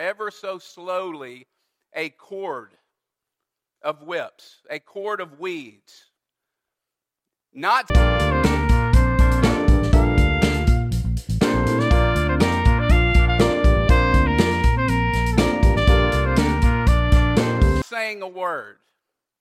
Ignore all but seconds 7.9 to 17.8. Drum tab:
HH |x-x-x-x-x-xxx-x-|x-x-xxx-x-xxx-x-|x-x-xxx-x-x-x-x-|x-x-xxx-x-xxx-x-|
SD |----o-------o--o|----o-------o--o|----o-------o---|----oo----o-o--o|
BD |o-----o-o-o---o-|o-o---o---------|o-----o-o-o---o-|o-o---o-------o-|

HH |x-x-xxx-x-x-x-o-|
SD |----o-----o-o--o|
BD |o-----o-o-o---o-|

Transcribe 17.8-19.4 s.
saying a word.